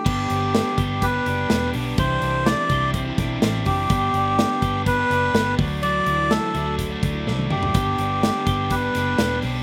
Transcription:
<<
  \new Staff \with { instrumentName = "Melodica" } { \time 4/4 \key g \major \tempo 4 = 125 g'2 b'4. r8 | c''4 d''4 r4. g'8~ | g'2 b'4. r8 | d''4 a'4 r4. g'8~ |
g'2 b'4. r8 | }
  \new Staff \with { instrumentName = "Clean electric guitar" } { \time 4/4 \key g \major <b g'>8 c'16 d'16 b8 g'8 b8 d'8 b8 d'8 | <e g'>8 d'8 c'8 g'8 c'8 d'8 c'8 d'8 | <b g'>8 d'8 b8 g'8 b8 d'8 b8 fis8 | <fis fis'>8 e'8 a8 e'16 fis'16 a8 d'16 e'16 a8 e'8 |
<b g'>8 d'8 b8 g'8 b8 d'8 b8 c'16 d'16 | }
  \new Staff \with { instrumentName = "Overdriven electric guitar" } { \time 4/4 \key g \major <g, d g b d' g'>4. <g b d' g'>8. <g b d' g'>16 <g b d' g'>8 <g b d' g'>8 <g b d' g'>8 | <c g d' e' g'>4. <g d' e' g'>8. <d' e' g'>16 <g d' e' g'>8 <g d' e' g'>8 <g d' e' g'>8 | <g, d g b d' g'>4. <g b d' g'>8. <g b d' g'>16 <g b d' g'>8 <g b d' g'>8 <a d' fis' d''>8 | <d e a d' fis' d''>4. <a d' fis' d''>8. <a d' fis' d''>16 <a d' fis' d''>8 <a d' fis' d''>8 <a d' fis' d''>8 |
<g, d g b d' g'>4. <g b d' g'>8. <g b d' g'>16 <g b d' g'>8 <g b d' g'>8 <g b d' g'>8 | }
  \new Staff \with { instrumentName = "Fingered electric bass" } { \clef bass \time 4/4 \key g \major g,,8 g,,8. r16 g,,4 fis,,8 e,,8 b,,8 | c,8 c,8. r16 c,4 b,,8 a,,8 fis,,8 | g,,8 g,,8. r16 g,,4 fis,,8 g,,8 d,8~ | d,8 d,8. r16 d,4 d,8 c,8 fis,,8 |
g,,8 g,,8. r16 g,,4 fis,,8 e,,8 b,,8 | }
  \new DrumStaff \with { instrumentName = "Drums" } \drummode { \time 4/4 <cymc bd>8 hh8 <hh sn>8 <hh bd>8 <hh bd>8 hh8 <hh sn>8 hho8 | <hh bd>8 hh8 <hh sn>8 <hh bd>8 <hh bd>8 <hh bd sn>8 <hh sn>8 <hho bd>8 | <hh bd>8 hh8 <hh sn>8 <hh bd>8 <hh bd>8 hh8 <hh sn>8 <hho bd>8 | hh8 hh8 <hh sn>8 hh8 <hh bd>8 <hh bd>8 sn16 tommh16 toml16 tomfh16 |
<hh bd>8 hh8 <hh sn>8 <hh bd>8 <hh bd>8 <hh sn>8 <hh sn>8 hho8 | }
>>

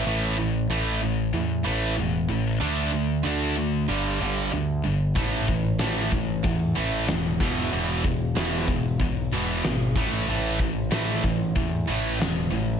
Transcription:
<<
  \new Staff \with { instrumentName = "Distorted electric guitar" } { \clef bass \time 4/4 \key e \phrygian \tempo 4 = 94 <a, e a>8 <a, e>8 <a, e a>8 <a, e>8 <a, e>8 <a, e a>8 <a, e>8 <a, e>8 | <d a d'>8 <d a>8 <d a d'>8 <d a>8 <g, d g>8 <g, d g>8 <g, d>8 <g, d>8 | <a, e a>8 <a, e>8 <a, e a>8 <a, e>8 <a, e>8 <a, e a>8 <a, e>8 <e, b, e>8 | <e, b, e>8 <e, b,>8 <e, b, e>8 <e, b,>8 <e, b,>8 <e, b, e>8 <e, b,>8 <a, e a>8 |
<a, e a>8 <a, e>8 <a, e a>8 <a, e>8 <a, e>8 <a, e a>8 <a, e>8 <a, e>8 | }
  \new Staff \with { instrumentName = "Overdriven electric guitar" } { \clef bass \time 4/4 \key e \phrygian <a, e a>8 <a, e>8 <a, e a>8 <a, e>8 <a, e>8 <a, e a>8 <a, e>8 <a, e>8 | <d a d'>8 <d a>8 <d a d'>8 <d a>8 <g, d g>8 <g, d g>8 <g, d>8 <g, d>8 | <a, e a>8 <a, e>8 <a, e a>8 <a, e>8 <a, e>8 <a, e a>8 <a, e>8 <e, b, e>8 | <e, b, e>8 <e, b,>8 <e, b, e>8 <e, b,>8 <e, b,>8 <e, b, e>8 <e, b,>8 <a, e a>8 |
<a, e a>8 <a, e>8 <a, e a>8 <a, e>8 <a, e>8 <a, e a>8 <a, e>8 <a, e>8 | }
  \new Staff \with { instrumentName = "Picked electric bass" } { \clef bass \time 4/4 \key e \phrygian a,,4 a,,4 e,8 a,,8 e,,8 a,,8 | d,4 d,4 g,,8 g,,8 d,8 g,,8 | a,,4 a,,4 e,8 a,,8 e,,8 e,,8 | e,,4 e,,4 b,,8 e,,8 gis,,8 a,,8 |
a,,4 a,,4 e,8 a,,8 e,,8 a,,8 | }
  \new DrumStaff \with { instrumentName = "Drums" } \drummode { \time 4/4 r4 r4 r4 r4 | r4 r4 r4 r4 | <hho bd>8 <hho bd>8 <hho sn>8 <hho bd>8 <hho bd>8 hho8 <hho sn>8 <hho bd>8 | hho8 <hho bd>8 <hho sn>8 <hho bd>8 <hho bd>8 hho8 <hho sn>8 <hho bd>8 |
hho8 <hho bd>8 <hho sn>8 <hho bd>8 <hho bd>8 hho8 <hho sn>8 hho8 | }
>>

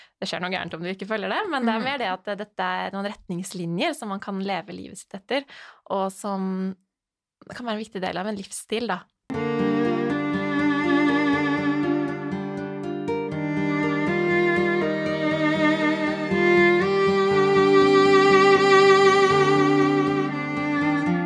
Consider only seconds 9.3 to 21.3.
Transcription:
<<
  \new Staff \with { instrumentName = "Cello" } { \time 4/4 \key g \minor \tempo 4 = 60 bes8. d'2~ d'8. r8 | d'8. f'8. ees'4. f'8 g'8~ | g'2. d'4 | }
  \new Staff \with { instrumentName = "String section" } { \time 4/4 \key g \minor << { r1 | g'2 a''2 | g'1 | } \\ { r1 | <ees g bes d''>1 | <d g a c'>1 | } >> }
  \new Staff \with { instrumentName = "Nylon-string guitar" } { \clef bass \time 4/4 \key g \minor << { r8 f'16 d'8 d'16 f'16 bes'8. f'16 d'8 d'16 f'16 bes'16 | r8 bes'16 g16 r16 g16 bes'16 d''8. bes'16 g'8 g16 g16 g16~ | g16 r16 c'16 c'8 c'16 c'16 c'8. c'16 c'8 c'8. | } \\ { d16 g8. g4 d16 g8. g4 | ees16 g8 r16 g16 r8. ees16 g8. g16 r8. | d16 g8. g4 d16 g8. r8 ees16 f16 | } >> }
>>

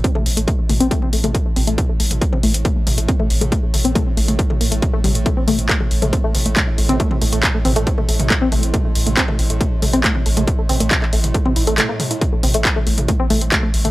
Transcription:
<<
  \new Staff \with { instrumentName = "Synth arpeggio sound" } { \time 4/4 \key a \minor \tempo 4 = 138 c'16 a16 r16 a16 a16 r16 a16 c'16 a16 r16 a16 a16 r16 a16 c'16 a16 | r16 a16 a16 r16 a16 c'16 a16 r16 a16 a16 r16 a16 c'16 a16 r16 a16 | a16 r16 a16 c'16 a16 r16 a16 a16 r16 a16 bes16 a16 r16 a16 g16 r16 | a16 c'16 a16 r16 a16 a16 r16 a16 c'16 a16 r16 a16 a16 r16 a16 c'16 |
a16 r16 a16 a16 r16 a16 c'16 a16 r16 a16 a16 r16 a16 c'16 a16 r16 | a16 a16 r16 a16 c'16 a16 r16 a16 a16 r16 a16 c'16 a16 r16 a16 a16 | r16 a16 c'16 a16 r16 a16 a16 r16 a16 c'16 e'16 a16 a16 bes16 r16 e'16 | r16 a16 c'16 a16 r16 a16 a16 r16 a16 c'16 a16 r16 a16 a16 r16 a16 | }
  \new Staff \with { instrumentName = "Synth drone" } { \clef bass \time 4/4 \key a \minor a,1~ | a,1~ | a,1~ | a,1~ |
a,1~ | a,1~ | a,1 | a,1 | }
  \new Staff \with { instrumentName = "Sub bass" } { \clef bass \time 4/4 \key a \minor r8 a,,16 a,,16 r8 a,,16 a,,16 r8 a,,16 a,,16 r8 a,,16 a,,16 | r8 a,,16 a,,16 r8 a,,16 a,,16 r8 a,,16 a,,16 r8 a,,16 a,,16 | r8 a,,16 a,,16 r8 a,,16 a,,16 r8 a,,16 a,,16 r8 a,,16 a,,16 | r8 a,,16 a,,16 r8 a,,16 a,,16 r8 a,,16 a,,16 r8 a,,16 a,,16 |
r8 a,,16 a,,16 r8 a,,16 a,,16 r8 a,,16 a,,16 r8 a,,16 a,,16 | r8 a,,16 a,,16 r8 a,,16 a,,16 r8 a,,16 a,,16 r8 a,,16 a,,16 | r8 a,,16 a,,16 r8 a,,16 a,,16 r8 a,,16 a,,16 r4 | r8 a,,16 a,,16 r8 a,,16 a,,16 r8 a,,16 a,,16 r8 a,,16 a,,16 | }
  \new DrumStaff \with { instrumentName = "Drums" } \drummode { \time 4/4 <hh bd>16 toml16 hho16 hh16 <hh bd toml>8 <hho toml>16 hh16 <hh bd>16 toml16 hho16 <hh toml>16 <hh bd>8 <hho toml>16 hh16 | <hh bd toml>8 hho16 <hh toml>16 <hh bd>16 toml16 hho16 hh16 <hh bd toml>8 <hho toml>16 hh16 <hh bd>16 toml16 hho16 <hh toml>16 | <hh bd>8 <hho toml>16 hh16 <hh bd toml>8 hho16 <hh toml>16 <hh bd>16 toml16 hho16 hh16 <hh bd toml>8 <hho toml>16 hh16 | <hh bd toml>8 <hho toml>16 hh16 <hc hh bd>16 toml16 hho16 <hh toml>16 <hh bd>8 <hho toml>16 hh16 <hc hh bd toml>8 hho16 <hh toml>16 |
<hh bd>16 toml16 hho16 hh16 <hc hh bd toml>8 <hho toml>16 hh16 <hh bd>16 toml16 hho16 <hh toml>16 <hc hh bd>8 <hho toml>16 hh16 | <hh bd toml>8 hho16 <hh toml>16 <hc hh bd>16 toml16 hho16 hh16 <hh bd toml>8 <hho toml>16 hh16 <hc hh bd>16 toml16 hho16 <hh toml>16 | <hh bd>8 <hho toml>16 hh16 <hc hh bd toml>16 hc16 hho16 <hh toml>16 <hh bd>16 toml16 hho16 hh16 <hc hh toml>8 <hho toml>16 hh16 | <hh bd toml>8 <hho toml>16 hh16 <hc hh bd>16 toml16 hho16 <hh toml>16 <hh bd>8 <hho toml>16 hh16 <hc hh bd toml>8 hho16 <hh toml>16 | }
>>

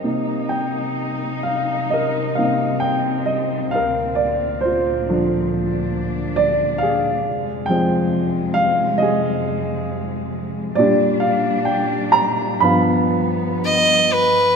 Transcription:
<<
  \new Staff \with { instrumentName = "Fiddle" } { \time 4/4 \key c \minor \tempo 4 = 67 r1 | r1 | r1 | r2. ees''8 b'8 | }
  \new Staff \with { instrumentName = "Upright piano" } { \time 4/4 \key c \minor << { ees''8 g''4 f''8 ees''8 f''8 g''8 ees''8 | f''8 d''8 c''2 d''8 f''8~ | f''8 g''4 f''8 ees''2 | d''8 f''8 g''8 bes''8 b''4. r8 | } \\ { bes'4. r8 bes'2 | bes'4 f'2 r8 aes'8~ | aes'4. r8 aes'2 | g'2 f''2 | } >> }
  \new Staff \with { instrumentName = "Upright piano" } { \clef bass \time 4/4 \key c \minor <c bes ees'>8 r2 <c bes ees'>8 r4 | r4. <d f d'>8 r2 | r8 <f aes c'>2.~ <f aes c'>8 | <bes, g d'>4. r8 <g, f b>2 | }
  \new Staff \with { instrumentName = "String section" } { \clef bass \time 4/4 \key c \minor << { <c ees'>1 | d,1 | <f, aes>1 | <bes, d'>2 <g, b>2 | } \\ { bes2 c'2 | bes,2 d'2 | c1 | g2 f2 | } >> }
>>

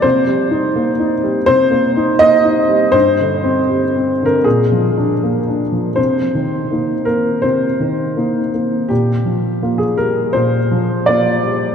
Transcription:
<<
  \new Staff \with { instrumentName = "Grand piano" } { \time 4/4 \key c \minor \tempo 4 = 82 c''2 c''4 ees''4 | c''4.~ c''16 bes'16 aes'4. r8 | c''4. bes'8 c''2 | g'4~ g'16 aes'16 bes'8 c''4 d''4 | }
  \new Staff \with { instrumentName = "Grand piano" } { \clef bass \time 4/4 \key c \minor \tuplet 3/2 { c8 g8 ees'8 bes8 ees'8 g8 c8 bes8 ees'8 bes8 ees'8 g8 } | \tuplet 3/2 { g,8 d8 c'8 g8 c'8 d8 bes,8 f8 d'8 bes8 d'8 f8 } | c8 ees8 <bes ees'>8 bes8 c8 ees8 <bes ees'>8 bes8 | bes,8 f8 <bes f'>8 g8 bes,8 f8 <bes f'>8 g8 | }
>>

